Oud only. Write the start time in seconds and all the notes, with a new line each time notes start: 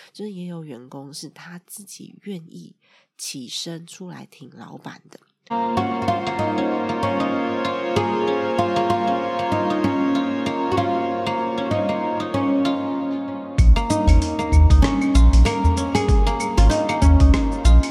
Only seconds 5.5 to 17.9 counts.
Already playing: A#3
5.77 F#4
6.02 F#4
6.08 F4
6.39 D#4
7.03 C#4
7.96 G#4
8.59 F4
8.90 F4
9.52 D#4
9.84 C#4
10.72 F#4
10.78 F4
11.71 D#4
12.34 C#4
13.90 D#4
14.82 C#4
15.45 A#4
15.95 G#4
16.57 F4
16.70 D#4
17.02 C#4